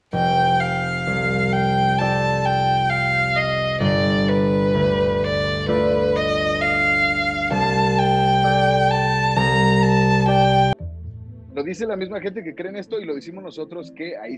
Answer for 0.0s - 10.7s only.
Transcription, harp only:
0, 0, Header, 1, 2, 480
1, 0, Start_track
1, 0, Tempo, 928793
1, 62, Time_signature, 4, 2, 24, 8
1, 2942, Tempo, 916031
1, 5581, End_track
2, 0, Start_track
2, 0, Title_t, "Harp"
2, 0, Program_c, 0, 46
2, 65, Note_on_c, 0, 29, 33
2, 554, Note_on_c, 0, 36, 25
2, 1032, Note_on_c, 0, 60, 26
2, 1034, Note_on_c, 0, 65, 26
2, 1038, Note_on_c, 0, 69, 27
2, 1039, Note_on_c, 0, 74, 29
2, 1964, Note_on_c, 0, 31, 35
2, 1992, Note_off_c, 0, 29, 0
2, 1994, Note_off_c, 0, 60, 0
2, 1995, Note_off_c, 0, 36, 0
2, 2451, Note_on_c, 0, 38, 28
2, 2932, Note_off_c, 0, 69, 0
2, 2933, Note_off_c, 0, 65, 0
2, 2934, Note_on_c, 0, 57, 27
2, 2935, Note_off_c, 0, 74, 0
2, 2938, Note_on_c, 0, 65, 29
2, 2940, Note_on_c, 0, 69, 29
2, 2941, Note_on_c, 0, 74, 31
2, 3892, Note_on_c, 0, 36, 37
2, 3912, Note_off_c, 0, 31, 0
2, 3913, Note_off_c, 0, 38, 0
2, 3915, Note_off_c, 0, 65, 0
2, 4375, Note_off_c, 0, 69, 0
2, 4375, Note_off_c, 0, 74, 0
2, 4380, Note_on_c, 0, 69, 30
2, 4383, Note_on_c, 0, 74, 32
2, 4859, Note_off_c, 0, 36, 0
2, 4865, Note_on_c, 0, 36, 39
2, 4882, Note_off_c, 0, 57, 0
2, 4886, Note_off_c, 0, 69, 0
2, 5340, Note_off_c, 0, 74, 0
2, 5344, Note_on_c, 0, 67, 31
2, 5348, Note_on_c, 0, 74, 33
2, 5581, Note_off_c, 0, 36, 0
2, 5581, Note_off_c, 0, 67, 0
2, 5581, Note_off_c, 0, 74, 0
2, 5581, End_track
0, 0, End_of_file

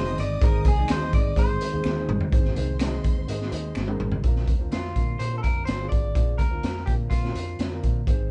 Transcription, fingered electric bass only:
0, 0, Header, 1, 3, 480
1, 0, Start_track
1, 0, Tempo, 478469
1, 421, Time_signature, 4, 2, 24, 8
1, 8329, End_track
2, 0, Start_track
2, 0, Title_t, "Fingered electric bass"
2, 0, Program_c, 0, 33
2, 0, Note_on_c, 0, 29, 94
2, 148, Note_off_c, 0, 29, 0
2, 185, Note_on_c, 0, 31, 99
2, 388, Note_off_c, 0, 31, 0
2, 419, Note_on_c, 0, 32, 108
2, 624, Note_off_c, 0, 32, 0
2, 653, Note_on_c, 0, 36, 88
2, 860, Note_off_c, 0, 36, 0
2, 904, Note_on_c, 0, 39, 89
2, 1106, Note_off_c, 0, 39, 0
2, 1138, Note_on_c, 0, 44, 100
2, 1342, Note_off_c, 0, 44, 0
2, 1367, Note_on_c, 0, 44, 95
2, 1575, Note_off_c, 0, 44, 0
2, 1743, Note_on_c, 0, 39, 92
2, 1842, Note_off_c, 0, 39, 0
2, 1859, Note_on_c, 0, 39, 94
2, 2062, Note_off_c, 0, 39, 0
2, 2099, Note_on_c, 0, 31, 94
2, 2199, Note_off_c, 0, 31, 0
2, 2332, Note_on_c, 0, 32, 104
2, 2537, Note_off_c, 0, 32, 0
2, 2578, Note_on_c, 0, 36, 90
2, 2985, Note_off_c, 0, 36, 0
2, 3055, Note_on_c, 0, 39, 80
2, 3259, Note_off_c, 0, 39, 0
2, 3294, Note_on_c, 0, 44, 100
2, 3498, Note_off_c, 0, 44, 0
2, 3528, Note_on_c, 0, 39, 89
2, 3735, Note_off_c, 0, 39, 0
2, 3771, Note_on_c, 0, 31, 86
2, 3977, Note_off_c, 0, 31, 0
2, 4014, Note_on_c, 0, 32, 84
2, 4218, Note_off_c, 0, 32, 0
2, 4252, Note_on_c, 0, 34, 92
2, 4488, Note_off_c, 0, 34, 0
2, 4488, Note_on_c, 0, 38, 76
2, 4695, Note_off_c, 0, 38, 0
2, 4731, Note_on_c, 0, 41, 75
2, 4937, Note_off_c, 0, 41, 0
2, 4978, Note_on_c, 0, 46, 81
2, 5182, Note_off_c, 0, 46, 0
2, 5213, Note_on_c, 0, 46, 81
2, 5419, Note_off_c, 0, 46, 0
2, 5456, Note_on_c, 0, 41, 75
2, 5661, Note_off_c, 0, 41, 0
2, 5696, Note_on_c, 0, 31, 74
2, 5901, Note_off_c, 0, 31, 0
2, 5939, Note_on_c, 0, 32, 81
2, 6171, Note_off_c, 0, 32, 0
2, 6171, Note_on_c, 0, 34, 94
2, 6379, Note_off_c, 0, 34, 0
2, 6409, Note_on_c, 0, 38, 71
2, 6618, Note_off_c, 0, 38, 0
2, 6657, Note_on_c, 0, 41, 82
2, 6863, Note_off_c, 0, 41, 0
2, 6897, Note_on_c, 0, 46, 84
2, 7104, Note_off_c, 0, 46, 0
2, 7131, Note_on_c, 0, 46, 97
2, 7340, Note_off_c, 0, 46, 0
2, 7377, Note_on_c, 0, 41, 83
2, 7584, Note_off_c, 0, 41, 0
2, 7615, Note_on_c, 0, 41, 80
2, 7823, Note_off_c, 0, 41, 0
2, 7862, Note_on_c, 0, 46, 82
2, 8067, Note_off_c, 0, 46, 0
2, 8098, Note_on_c, 0, 32, 100
2, 8305, Note_off_c, 0, 32, 0
2, 8329, End_track
3, 0, Start_track
3, 0, Title_t, "Muted fingered electric bass strokes"
3, 1620, Note_on_c, 9, 29, 49
3, 1720, Note_off_c, 9, 29, 0
3, 8329, End_track
0, 0, End_of_file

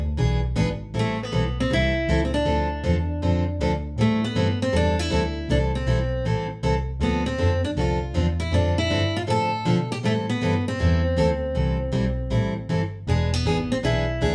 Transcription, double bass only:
0, 0, Header, 1, 2, 480
1, 0, Start_track
1, 0, Key_signature, 0, "minor"
1, 0, Tempo, 379027
1, 1193, Time_signature, 4, 2, 24, 8
1, 18168, End_track
2, 0, Start_track
2, 0, Title_t, "Double bass"
2, 0, Program_c, 0, 43
2, 60, Note_on_c, 0, 38, 45
2, 224, Note_off_c, 0, 38, 0
2, 240, Note_on_c, 0, 35, 91
2, 702, Note_off_c, 0, 35, 0
2, 715, Note_on_c, 0, 32, 93
2, 1179, Note_off_c, 0, 32, 0
2, 1188, Note_on_c, 0, 33, 77
2, 1655, Note_off_c, 0, 33, 0
2, 1681, Note_on_c, 0, 35, 83
2, 2141, Note_off_c, 0, 35, 0
2, 2161, Note_on_c, 0, 36, 82
2, 2621, Note_off_c, 0, 36, 0
2, 2631, Note_on_c, 0, 37, 82
2, 3096, Note_off_c, 0, 37, 0
2, 3114, Note_on_c, 0, 38, 86
2, 3577, Note_off_c, 0, 38, 0
2, 3601, Note_on_c, 0, 40, 83
2, 4061, Note_off_c, 0, 40, 0
2, 4073, Note_on_c, 0, 41, 79
2, 4536, Note_off_c, 0, 41, 0
2, 4552, Note_on_c, 0, 38, 78
2, 5009, Note_off_c, 0, 38, 0
2, 5016, Note_on_c, 0, 45, 82
2, 5488, Note_off_c, 0, 45, 0
2, 5506, Note_on_c, 0, 43, 90
2, 5973, Note_off_c, 0, 43, 0
2, 5987, Note_on_c, 0, 40, 85
2, 6453, Note_off_c, 0, 40, 0
2, 6470, Note_on_c, 0, 38, 82
2, 6934, Note_off_c, 0, 38, 0
2, 6947, Note_on_c, 0, 36, 87
2, 7413, Note_off_c, 0, 36, 0
2, 7430, Note_on_c, 0, 35, 84
2, 7891, Note_off_c, 0, 35, 0
2, 7899, Note_on_c, 0, 33, 76
2, 8369, Note_off_c, 0, 33, 0
2, 8395, Note_on_c, 0, 36, 78
2, 8850, Note_off_c, 0, 36, 0
2, 8858, Note_on_c, 0, 38, 85
2, 9329, Note_off_c, 0, 38, 0
2, 9348, Note_on_c, 0, 41, 81
2, 9630, Note_off_c, 0, 41, 0
2, 9657, Note_on_c, 0, 41, 39
2, 9820, Note_off_c, 0, 41, 0
2, 9831, Note_on_c, 0, 36, 77
2, 10296, Note_off_c, 0, 36, 0
2, 10309, Note_on_c, 0, 40, 83
2, 10768, Note_off_c, 0, 40, 0
2, 10776, Note_on_c, 0, 41, 85
2, 11249, Note_off_c, 0, 41, 0
2, 11268, Note_on_c, 0, 43, 87
2, 11735, Note_off_c, 0, 43, 0
2, 11752, Note_on_c, 0, 45, 78
2, 12217, Note_off_c, 0, 45, 0
2, 12227, Note_on_c, 0, 47, 82
2, 12695, Note_off_c, 0, 47, 0
2, 12718, Note_on_c, 0, 45, 85
2, 13181, Note_off_c, 0, 45, 0
2, 13193, Note_on_c, 0, 43, 83
2, 13659, Note_off_c, 0, 43, 0
2, 13683, Note_on_c, 0, 40, 87
2, 14144, Note_off_c, 0, 40, 0
2, 14164, Note_on_c, 0, 38, 83
2, 14625, Note_off_c, 0, 38, 0
2, 14638, Note_on_c, 0, 36, 85
2, 15102, Note_off_c, 0, 36, 0
2, 15110, Note_on_c, 0, 35, 87
2, 15578, Note_off_c, 0, 35, 0
2, 15592, Note_on_c, 0, 33, 79
2, 16056, Note_off_c, 0, 33, 0
2, 16064, Note_on_c, 0, 31, 77
2, 16535, Note_off_c, 0, 31, 0
2, 16551, Note_on_c, 0, 28, 83
2, 16834, Note_off_c, 0, 28, 0
2, 16856, Note_on_c, 0, 28, 41
2, 17021, Note_off_c, 0, 28, 0
2, 17037, Note_on_c, 0, 32, 80
2, 17317, Note_off_c, 0, 32, 0
2, 17342, Note_on_c, 0, 32, 38
2, 17505, Note_off_c, 0, 32, 0
2, 17522, Note_on_c, 0, 35, 81
2, 17984, Note_off_c, 0, 35, 0
2, 18000, Note_on_c, 0, 38, 80
2, 18168, Note_off_c, 0, 38, 0
2, 18168, End_track
0, 0, End_of_file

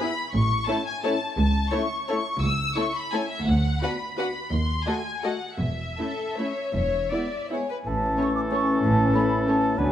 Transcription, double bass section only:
0, 0, Header, 1, 2, 480
1, 0, Start_track
1, 0, Key_signature, 3, "major"
1, 0, Tempo, 346420
1, 478, Time_signature, 3, 2, 24, 8
1, 6732, Tempo, 374766
1, 10572, Tempo, 319659
1, 13663, End_track
2, 0, Start_track
2, 0, Title_t, "Double bass section"
2, 0, Program_c, 0, 48
2, 479, Note_on_c, 0, 33, 71
2, 852, Note_off_c, 0, 33, 0
2, 1900, Note_on_c, 0, 37, 68
2, 2279, Note_off_c, 0, 37, 0
2, 3351, Note_on_c, 0, 37, 71
2, 3723, Note_off_c, 0, 37, 0
2, 4799, Note_on_c, 0, 38, 68
2, 5177, Note_off_c, 0, 38, 0
2, 6261, Note_on_c, 0, 39, 56
2, 6630, Note_off_c, 0, 39, 0
2, 7698, Note_on_c, 0, 28, 48
2, 8069, Note_off_c, 0, 28, 0
2, 9153, Note_on_c, 0, 28, 51
2, 9527, Note_off_c, 0, 28, 0
2, 10587, Note_on_c, 0, 33, 50
2, 10983, Note_off_c, 0, 33, 0
2, 12035, Note_on_c, 0, 33, 50
2, 12424, Note_off_c, 0, 33, 0
2, 13462, Note_on_c, 0, 38, 52
2, 13663, Note_off_c, 0, 38, 0
2, 13663, End_track
0, 0, End_of_file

